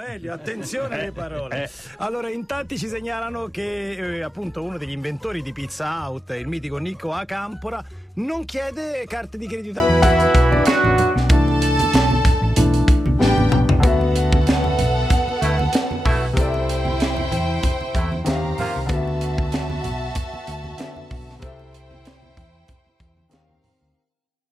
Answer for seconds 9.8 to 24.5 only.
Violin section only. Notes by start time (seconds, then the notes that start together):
Already playing: B4 B5
11.30 A4 A5
13.20 G4 G5
13.83 B3 A4 F#5
16.36 E4 C5 G5
18.26 G4 F5 A#5
18.90 F#4 E5 A5
21.42 E4 C5 G5
23.32 C4 A#4 F5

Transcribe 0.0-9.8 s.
Elio, attenzione alle parole. Allora, in tanti ci segnalano che eh, appunto uno degli inventori di Pizza Out, il mitico Nico Acampora, non chiede carte di credito